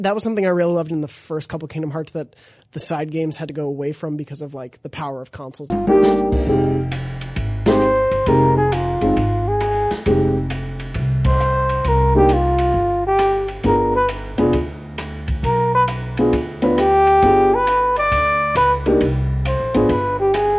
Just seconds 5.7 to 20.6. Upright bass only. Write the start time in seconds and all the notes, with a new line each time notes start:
Already playing: G1
6.47 F1
7.36 G#1
8.11 G1
8.27 F1
9.01 F#1
9.17 G#1
9.91 muted upright bass stroke
10.06 F1
10.95 C2
11.85 C2
12.74 G1
13.64 G1
14.39 F1
14.53 D2
15.43 B1
16.33 D2
17.23 G1
18.12 D2
18.55 C#2
19.01 C2
19.60 A#1
19.76 G#1
19.89 G1